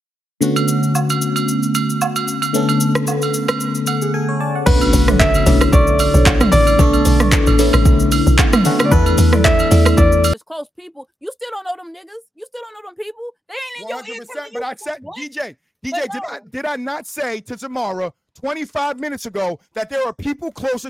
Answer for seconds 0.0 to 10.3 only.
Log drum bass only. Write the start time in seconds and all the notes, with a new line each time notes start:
4.67 B1
4.93 B1
5.46 B1
5.73 B1
6.14 B1
6.53 A1
6.79 B1
7.06 B1
7.47 A1
7.74 A1
7.85 B1
8.27 B1
8.92 E2
9.18 E2
9.71 E2
9.98 E2